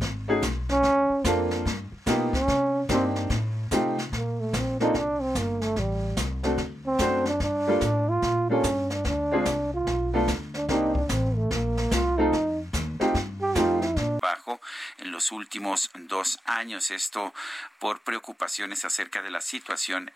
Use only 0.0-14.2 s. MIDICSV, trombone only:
0, 0, Header, 1, 2, 480
1, 0, Start_track
1, 0, Key_signature, -2, "major"
1, 0, Tempo, 410397
1, 975, Time_signature, 4, 2, 24, 8
1, 16602, End_track
2, 0, Start_track
2, 0, Title_t, "Trombone"
2, 0, Program_c, 0, 57
2, 823, Note_on_c, 0, 61, 124
2, 1487, Note_on_c, 0, 58, 87
2, 1504, Note_off_c, 0, 61, 0
2, 1782, Note_off_c, 0, 58, 0
2, 2737, Note_on_c, 0, 61, 107
2, 3337, Note_off_c, 0, 61, 0
2, 3408, Note_on_c, 0, 60, 94
2, 3585, Note_off_c, 0, 60, 0
2, 4860, Note_on_c, 0, 58, 80
2, 5147, Note_on_c, 0, 57, 75
2, 5165, Note_off_c, 0, 58, 0
2, 5344, Note_on_c, 0, 60, 75
2, 5362, Note_off_c, 0, 57, 0
2, 5616, Note_off_c, 0, 60, 0
2, 5623, Note_on_c, 0, 63, 96
2, 5814, Note_on_c, 0, 62, 94
2, 5832, Note_off_c, 0, 63, 0
2, 6093, Note_on_c, 0, 60, 90
2, 6110, Note_off_c, 0, 62, 0
2, 6286, Note_on_c, 0, 58, 82
2, 6304, Note_off_c, 0, 60, 0
2, 6577, Note_on_c, 0, 57, 90
2, 6595, Note_off_c, 0, 58, 0
2, 6765, Note_on_c, 0, 55, 79
2, 6782, Note_off_c, 0, 57, 0
2, 7234, Note_off_c, 0, 55, 0
2, 8022, Note_on_c, 0, 60, 101
2, 8465, Note_off_c, 0, 60, 0
2, 8505, Note_on_c, 0, 62, 95
2, 8658, Note_off_c, 0, 62, 0
2, 8691, Note_on_c, 0, 62, 99
2, 9460, Note_on_c, 0, 65, 114
2, 9478, Note_off_c, 0, 62, 0
2, 9934, Note_off_c, 0, 65, 0
2, 9941, Note_on_c, 0, 61, 92
2, 10427, Note_on_c, 0, 62, 87
2, 10445, Note_off_c, 0, 61, 0
2, 10591, Note_off_c, 0, 62, 0
2, 10604, Note_on_c, 0, 62, 90
2, 11338, Note_off_c, 0, 62, 0
2, 11390, Note_on_c, 0, 65, 87
2, 11829, Note_off_c, 0, 65, 0
2, 12346, Note_on_c, 0, 62, 92
2, 12516, Note_on_c, 0, 63, 102
2, 12534, Note_off_c, 0, 62, 0
2, 12804, Note_off_c, 0, 63, 0
2, 12811, Note_on_c, 0, 62, 84
2, 12994, Note_on_c, 0, 60, 79
2, 13012, Note_off_c, 0, 62, 0
2, 13283, Note_on_c, 0, 57, 85
2, 13301, Note_off_c, 0, 60, 0
2, 13482, Note_on_c, 0, 58, 90
2, 13500, Note_off_c, 0, 57, 0
2, 13962, Note_on_c, 0, 65, 108
2, 13979, Note_off_c, 0, 58, 0
2, 14245, Note_on_c, 0, 63, 100
2, 14263, Note_off_c, 0, 65, 0
2, 14727, Note_off_c, 0, 63, 0
2, 15683, Note_on_c, 0, 67, 108
2, 15862, Note_on_c, 0, 65, 96
2, 15879, Note_off_c, 0, 67, 0
2, 16151, Note_on_c, 0, 64, 95
2, 16168, Note_off_c, 0, 65, 0
2, 16343, Note_on_c, 0, 62, 92
2, 16360, Note_off_c, 0, 64, 0
2, 16602, Note_off_c, 0, 62, 0
2, 16602, End_track
0, 0, End_of_file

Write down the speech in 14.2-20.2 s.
bajo en los últimos dos años. Esto por preocupaciones acerca de la situación